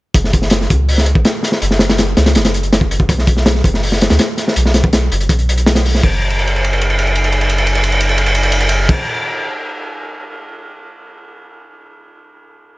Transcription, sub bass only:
0.14 0.68 F#1 loud
0.70 1.15 C#2 medium
1.15 1.24 A1 loud
1.62 2.16 F#1 loud
2.17 2.37 C#2 medium
2.36 3.08 F#1 loud
3.09 3.63 B1 loud
3.64 4.09 F#1 medium
4.10 4.19 D2 loud
4.56 5.10 B1 loud
5.12 5.31 F#1 medium
5.29 6.02 B1 loud
6.03 8.92 F#1 loud

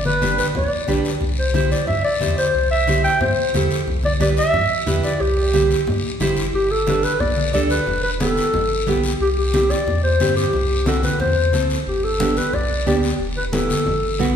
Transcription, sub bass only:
0.00 0.42 G1 loud
0.55 0.68 D2 medium
0.88 1.01 B1 medium
1.21 1.75 C2 loud
1.88 2.01 G2 medium
2.21 2.34 E2 medium
2.54 3.08 C2 loud
3.21 3.34 G2 medium
3.54 3.68 E2 medium
3.88 4.41 C2 loud
4.54 4.67 G2 loud
4.87 5.01 E2 medium
5.21 5.74 C2 loud
5.87 6.00 G2 loud
6.20 6.35 A1 medium
6.37 6.52 G1 medium
6.53 7.07 G1 loud
7.20 7.55 B1 medium
7.53 7.80 D2 medium
7.87 8.40 E1 loud
8.54 8.89 G1 medium
8.87 9.14 B1 medium
9.21 9.74 C2 loud
9.87 10.22 E2 medium
10.20 10.47 G2 medium
10.53 11.07 C2 loud
11.20 11.55 E2 medium
11.53 11.80 D2 medium
11.87 12.40 G1 medium
12.53 12.88 B1 medium
12.86 13.13 D2 medium
13.19 13.73 E1 medium
13.86 14.21 G1 medium
14.19 14.35 B1 medium

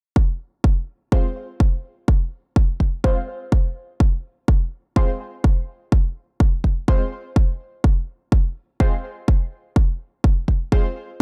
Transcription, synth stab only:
1.12 1.26 G#3 medium
1.12 1.26 C4 medium
1.12 1.26 F4 medium
1.12 1.26 C5 medium
3.04 3.18 G#3 medium
3.04 3.18 C4 medium
3.04 3.18 F4 medium
3.04 3.18 C5 medium
4.96 5.10 G#3 medium
4.96 5.10 C4 medium
4.96 5.10 F4 medium
4.96 5.10 C5 medium
6.88 7.02 G#3 medium
6.88 7.02 C4 medium
6.88 7.02 F4 medium
6.88 7.02 C5 medium
8.80 8.94 G#3 medium
8.80 8.94 C4 medium
8.80 8.94 F4 medium
8.80 8.94 C5 medium
10.72 10.86 G#3 medium
10.72 10.86 C4 medium
10.72 10.86 F4 medium
10.72 10.86 C5 medium

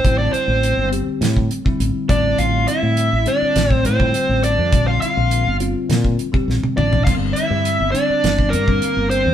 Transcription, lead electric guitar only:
0.00 0.18 C5 medium
0.18 0.32 D5 medium
0.33 0.88 C5 medium
2.10 2.39 D5 medium
2.39 2.66 F5 medium
2.68 3.28 E5 medium
3.28 3.74 D5 medium
3.74 3.86 C5 medium
3.86 4.44 C5 medium
4.44 4.87 D5 medium
4.88 5.00 F5 medium
5.01 5.56 F5 medium
6.77 7.04 D5 medium
7.04 7.13 F5 medium
7.33 7.91 E5 medium
7.92 8.53 D5 medium
8.50 9.10 A#4 medium
9.10 9.33 C5 medium

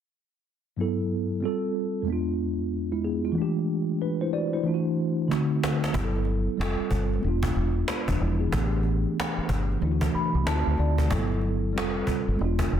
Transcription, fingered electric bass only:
5.95 6.47 G1 medium
6.59 6.75 F1 medium
6.80 muted fingered electric bass stroke soft
6.91 7.17 G1 medium
7.24 7.50 E1 medium
7.56 7.82 E1 medium
8.08 8.18 E1 medium
8.21 8.47 E1 medium
8.53 9.05 A1 medium
9.38 muted fingered electric bass stroke soft
9.49 9.75 G1 medium
9.82 10.08 D2 medium
10.15 muted fingered electric bass stroke soft
10.35 10.44 C2 medium
10.47 10.63 D2 medium
10.67 10.76 D2 medium
10.79 11.12 D2 medium
11.11 11.76 G1 medium
11.76 12.02 F1 medium
12.07 muted fingered electric bass stroke soft
12.28 12.38 G1 medium
12.40 12.66 E1 medium
12.73 12.80 E1 medium

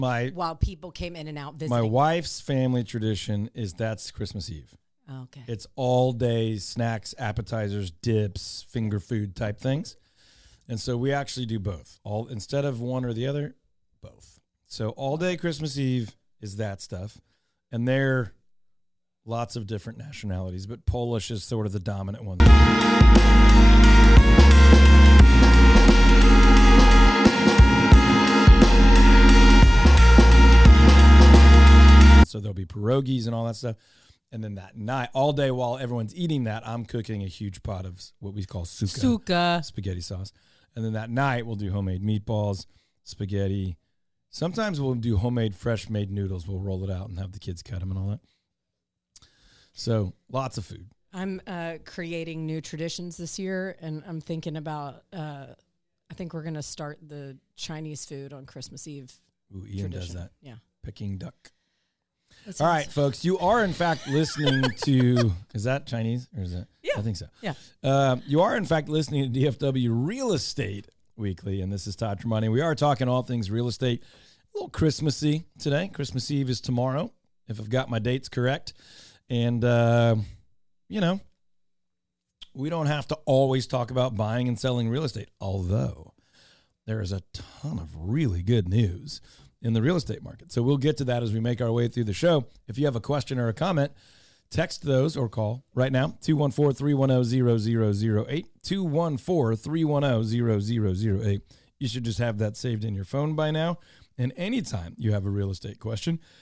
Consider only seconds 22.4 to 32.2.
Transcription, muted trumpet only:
22.48 22.79 G#4 loud
22.81 23.13 G#4 medium
23.16 23.55 G#4 medium
23.83 24.19 A#4 medium
24.17 24.53 C#5 medium
24.52 25.23 C5 medium
25.21 25.88 A#4 loud
25.89 26.20 A#4 loud
26.23 27.27 G#4 loud
27.25 27.94 A#4 medium
27.93 28.69 G#4 loud
28.96 29.93 A#4 loud
29.99 30.29 A#4 medium
30.32 30.68 A#4 medium
30.67 31.34 G#4 loud
31.35 32.04 G#4 loud
32.02 32.24 A#4 loud

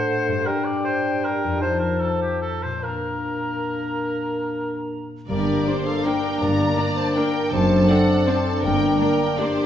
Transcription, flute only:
0.00 0.45 F#5 soft
0.46 1.63 G5 soft
1.61 2.53 A5 soft
2.83 5.07 A#5 soft
5.29 5.88 G4 medium
5.87 6.05 A4 soft
6.05 6.43 A#4 soft
6.42 6.98 D5 medium
6.97 7.18 C5 soft
7.17 7.51 A#4 soft
7.52 7.90 C5 medium
7.89 8.29 A4 soft
8.27 8.63 C5 soft
8.64 8.99 A#4 medium
9.00 9.40 A#4 soft
9.39 9.66 G4 medium

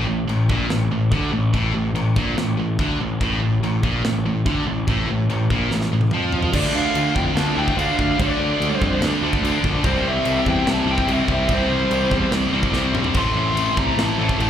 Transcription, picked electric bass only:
0.07 0.26 A1 medium
0.27 0.47 A1 medium
0.50 0.69 A#1 loud
0.69 0.89 A1 medium
0.91 1.10 A1 medium
1.12 1.31 D2 medium
1.32 1.52 A1 medium
1.54 1.73 A1 loud
1.74 1.94 A1 medium
1.94 2.14 A1 medium
2.16 2.36 A#1 loud
2.37 2.57 A1 medium
2.58 2.77 A1 medium
2.79 2.98 D2 loud
3.00 3.19 A1 medium
3.21 3.40 A1 medium
3.41 3.60 A1 medium
3.61 3.81 A1 medium
3.83 4.03 A#1 loud
4.05 4.24 A1 medium
4.25 4.44 A1 medium
4.46 4.65 D2 loud
4.66 4.86 A1 medium
4.88 5.07 A1 medium
5.08 5.28 A1 medium
5.29 5.48 A1 medium
5.50 5.69 A#1 medium
5.71 5.90 A1 medium
5.91 6.11 A1 medium
6.11 6.50 F2 medium
6.53 6.65 D2 loud
6.75 6.88 D2 medium
6.95 7.08 D2 medium
7.16 7.28 F2 loud
7.36 7.48 D2 loud
7.57 7.69 D2 medium
7.77 7.90 D2 loud
7.99 8.11 D2 medium
8.20 8.32 D2 loud
8.40 8.52 D2 medium
8.60 8.73 D2 medium
8.82 8.94 F2 loud
9.01 9.13 D2 loud
9.21 9.34 D2 medium
9.43 9.56 D2 medium
9.63 9.76 A#1 medium
9.84 9.97 C2 loud
10.04 10.17 C2 medium
10.26 10.38 C2 medium
10.46 10.59 E2 medium
10.67 10.79 C2 loud
10.86 10.99 C2 medium
11.08 11.21 C2 loud
11.28 11.41 C2 medium
11.49 11.62 C2 loud
11.68 11.82 C2 medium
11.91 12.04 C2 medium
12.11 12.24 E2 loud
12.32 12.45 C2 medium
12.53 12.66 C2 medium
12.73 12.85 C2 loud
12.92 13.06 A#1 medium
13.14 13.27 A1 loud
13.34 13.47 A1 medium
13.54 13.67 A1 medium
13.78 13.90 C2 loud
13.96 14.09 A1 loud
14.18 14.31 A1 loud
14.38 14.49 A1 loud

